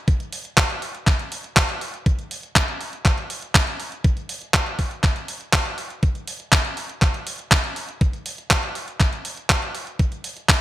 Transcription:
0.08 kick, closed hi-hat
0.20 closed hi-hat
0.32 open hi-hat
0.45 closed hi-hat
0.57 kick, clap, closed hi-hat
0.70 closed hi-hat
0.82 open hi-hat
0.95 closed hi-hat
1.07 kick, clap, closed hi-hat
1.19 closed hi-hat
1.32 open hi-hat
1.44 closed hi-hat
1.57 kick, clap, closed hi-hat
1.69 closed hi-hat
1.81 open hi-hat
1.94 closed hi-hat
2.06 kick, closed hi-hat
2.19 closed hi-hat
2.31 open hi-hat
2.43 closed hi-hat
2.56 kick, clap
2.68 closed hi-hat
2.81 open hi-hat
2.93 closed hi-hat
3.05 kick, clap, closed hi-hat
3.18 closed hi-hat
3.30 open hi-hat
3.42 closed hi-hat
3.55 kick, clap, closed hi-hat
3.67 closed hi-hat
3.80 open hi-hat
3.92 closed hi-hat
4.04 kick, closed hi-hat
4.17 closed hi-hat
4.29 open hi-hat
4.42 closed hi-hat
4.54 kick, clap, closed hi-hat
4.66 closed hi-hat
4.79 kick, open hi-hat
4.91 closed hi-hat
5.03 kick, clap, closed hi-hat
5.16 closed hi-hat
5.28 open hi-hat
5.41 closed hi-hat
5.53 kick, clap, closed hi-hat
5.66 closed hi-hat
5.78 open hi-hat
5.90 closed hi-hat
6.03 kick, closed hi-hat
6.15 closed hi-hat
6.27 open hi-hat
6.40 closed hi-hat
6.52 kick, clap, closed hi-hat
6.65 closed hi-hat
6.77 open hi-hat
6.89 closed hi-hat
7.02 kick, clap, closed hi-hat
7.14 closed hi-hat
7.27 open hi-hat
7.39 closed hi-hat
7.51 kick, clap, closed hi-hat
7.64 closed hi-hat
7.76 open hi-hat
7.89 closed hi-hat
8.01 kick, closed hi-hat
8.13 closed hi-hat
8.26 open hi-hat
8.38 closed hi-hat
8.51 kick, clap, closed hi-hat
8.63 closed hi-hat
8.75 open hi-hat
8.88 closed hi-hat
9.00 kick, clap, closed hi-hat
9.13 closed hi-hat
9.25 open hi-hat
9.37 closed hi-hat
9.50 kick, clap, closed hi-hat
9.62 closed hi-hat
9.75 open hi-hat
9.87 closed hi-hat
9.99 kick, closed hi-hat
10.12 closed hi-hat
10.24 open hi-hat
10.37 closed hi-hat
10.49 kick, clap, closed hi-hat

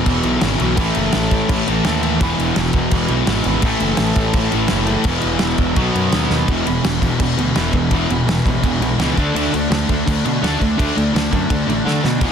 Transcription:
Already playing: E2 B2 E3
0.06 E1 E2 B2, kick, crash
0.10 E3
0.23 B1 E2 B2 E3, crash
0.40 G#1 E2 B2 E3, snare, crash
0.60 B1 E2 B2 E3, crash
0.76 A1 A2 E3 A3, kick, crash
0.95 F#1, crash
1.12 A1, snare, crash
1.31 A1, kick, crash
1.48 A1 A2 E3 A3, kick, crash
1.67 A1 A2 E3 A3, crash
1.84 D#2 A2 E3 A3, snare, crash
2.03 A2 E3 A3, crash
2.20 E1 E2 B2 E3, kick, crash
2.38 E1, crash
2.56 E1, snare, crash
2.73 E1, kick, crash
2.91 E1 E2 B2 E3, kick, crash
3.08 B1 E2 B2 E3, crash
3.27 G#1 E2 B2 E3, snare, crash
3.44 G#1 B2 E3, crash
3.48 E2
3.62 A1 A2 E3 A3, kick, crash
3.80 F#1, crash
3.97 A1, snare, crash
4.16 A1, kick, crash
4.33 A1 A2 E3 A3, kick, crash
4.52 A1 A2 E3 A3, crash
4.68 F#1 A2 E3, snare, crash
4.73 A3
4.86 A2 E3 A3, crash
5.04 E1 E2 B2 E3, kick, crash
5.21 E1, crash
5.39 E1, snare, crash
5.58 E1, kick, crash
5.75 B1 B2 F#3 B3, kick, crash
5.95 F#2, crash
6.12 D#2, snare, crash
6.30 D#2, snare
6.48 E1 E2 B2 E3, kick, crash
6.66 E1 E2 B2 E3, crash
6.84 E1 E2 B2 E3, snare, crash
7.02 E1 E2 B2 E3, kick, crash
7.20 E1 E2 B2 E3, kick, crash
7.37 D2 E2 B2 E3, crash
7.55 E1 E2 B2 E3, snare, crash
7.73 E1 E2 B2 E3, kick, crash
7.90 E1 E2 B2 E3, kick, crash
8.09 E1 E2 B2 E3, crash
8.26 E1 E2 B2 E3, snare, crash
8.45 A1 E2 B2 E3, kick, crash
8.62 E1 E2 B2 E3, kick, crash
8.80 B1 E2 B2 E3, crash
8.98 C#2 E2 B2 E3, snare, crash
9.15 D2 D3 A3 D4, kick, crash
9.34 D2 D3 A3 D4, crash
9.52 D2 D3 A3 D4, crash
9.70 D2 D3 A3 D4, snare, crash
9.88 D2 D3 A3 D4, kick, crash
10.06 D2 D3 A3 D4, kick, crash
10.24 B2 D3 A3 D4, crash
10.41 D2 D3 A3 D4, snare, crash
10.60 D2 D3 A3 D4, kick, crash
10.77 D2 D3 A3 D4, kick, crash
10.96 D2 D3 A3 D4, crash
11.13 D2 D3 A3 D4, snare, crash
11.31 F#2 D3 A3 D4, kick, crash
11.50 D2 D3 A3 D4, kick, crash
11.67 A1 D3 A3 D4, crash
11.86 D3 A3 D4, snare
12.02 B2 D3 A3 D4, snare
12.19 E1 E2 B2 E3, kick, crash

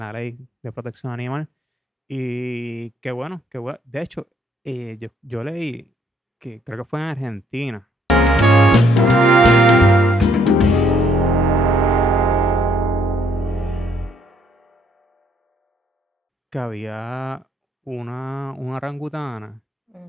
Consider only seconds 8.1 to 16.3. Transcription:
Already playing: C#2 A#2 C#3 F3 G#3 A#3 C4 C#4 F4 G#4 A#4
8.27 ride
8.36 G#2 A#2 F3 G#3 C#4, ride
8.41 G#3 A#3 C#4 F4 G#4 C#5
8.71 A#2 F3 G#3, snare, hi-hat pedal, ride
8.76 C#4
8.96 G3 A#3 C4 F4 G4 A#4 F5, ride
9.07 C3 G3, ride
9.11 A#3 F4
9.44 A#2 C3 G3 A#3 F4, snare, hi-hat pedal, ride
9.68 G3 A#3 C4 F4 G4, ride
9.81 G2 C3 G3
9.85 A#3 F4
10.20 D#2 C3 G3 A#3 F4, hi-hat pedal, high tom
10.34 high tom
10.45 F2 G#3 C4 D#4 F4 G4, high tom
10.54 F3
10.60 F1 F2 C3 D#3 G#3 C4 D#4, kick, crash
10.67 D#4 G4
10.73 G#4
10.86 cymbal swell

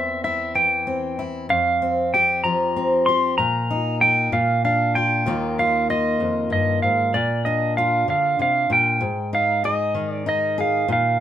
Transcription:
Already playing: E2 C4 E5
0.24 E4 E5
0.55 E3 G5
0.87 C4
1.19 E4
1.49 F2 F5
1.82 C4
2.14 G4 G5
2.44 F3 A#5
2.76 C4
3.06 G4 C6
3.38 A#2 A#5
3.71 D#4
4.01 D#4 G5
4.32 A#2 F5
4.65 D4 F5
4.95 F4 G5
5.26 D#2 D#3 A#3 F4
5.59 F4 F5
5.90 F4 D#5
6.20 F2
6.50 G2 D#5
6.82 G#2 F5
7.14 A#2 D5
7.45 D4 D#5
7.77 F4 F5
8.08 D3 F5
8.39 C3 F5
8.70 A#2 G5
9.01 G#2
9.33 D#4 F5
9.64 G#4 D#5
9.94 D#3
10.10 D5
10.26 D#4 D#5
10.58 G#4 F5
10.88 A#2
10.93 F5

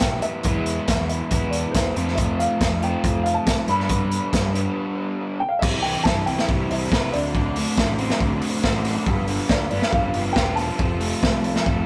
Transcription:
Already playing: E3 G3 B3 E4
0.00 B1 G5, kick, snare, closed hi-hat
0.22 E5, closed hi-hat
0.43 E2 E3 G#3 B3, kick, closed hi-hat
0.49 E4
0.66 closed hi-hat
0.88 E2, kick, snare, closed hi-hat
1.09 E5, closed hi-hat
1.31 E2 E3 G#3 B3 E4, kick, closed hi-hat
1.50 D5, closed hi-hat
1.71 E2 C5, kick, snare, closed hi-hat
1.95 F2 F3 A3 C4 F4, closed hi-hat
2.08 snare
2.15 E5, kick, closed hi-hat
2.39 F5, closed hi-hat
2.61 F2, kick, snare, closed hi-hat
2.82 F3 A3 C4 F4 G5, closed hi-hat
3.04 F2, kick, closed hi-hat
3.24 F5, closed hi-hat
3.34 A5
3.47 C2, kick, snare, closed hi-hat
3.67 G2 D3 G3 B3 D4 B5, closed hi-hat
3.80 snare
3.89 kick, closed hi-hat
4.12 closed hi-hat
4.33 G2, kick, snare, closed hi-hat
4.54 G2 D3 G3 B3 D4, closed hi-hat
5.40 G5
5.49 F5
5.59 C2 C3 E3 E4 C5 E5 B5, kick, crash
5.63 G3 C4 E4
5.81 E3 G3 C4 E4 G5, open hi-hat
6.03 G2 E3 G3 C4 E4 A5, kick, snare
6.26 C2 G3 C4 E4 G5, open hi-hat
6.39 snare
6.49 C2 G3, kick
6.70 C2 C4 E5, open hi-hat
6.91 C2 C3 E3 G3 C4 E4 B4, kick, snare
7.11 D2 A3 C4 F#4 D5 C6, open hi-hat
7.15 D3 F#4 D5
7.34 D3 A3 C4 F#4, kick
7.54 A3 C4 F#4, open hi-hat
7.77 A1 D3 A3 C4 F#4, kick, snare
7.99 A3 C4 F#4, open hi-hat
8.10 snare
8.20 D2 D3, kick
8.42 A3, open hi-hat
8.63 A1 D3 A3 C4 F#4, kick, snare
8.84 A3 C4 F#4, snare, open hi-hat
9.06 G1 G2 D3 F3 B3 F4 G4 F5 B5, kick
9.27 D3 F3 B3 F4, open hi-hat
9.48 D2 D3 F3 B3 F4 D5, kick, snare
9.70 G1 F3 B3 F4 D5, open hi-hat
9.82 snare
9.92 G1 D3 F5, kick
10.14 G1 F3, open hi-hat
10.33 E1 G2 G5, kick, snare
10.37 D3 F3 B3 F4
10.55 B3 F4 A5, snare, open hi-hat
10.60 F3
10.78 F1 F3 A3 C4 F4 E5 A5, kick
10.82 F4
10.99 A3 C4 F4, open hi-hat
11.21 C2 F3 A3 C4 F4, kick, snare
11.43 A3 C4 F4, open hi-hat
11.56 snare
11.66 F1 A3, kick

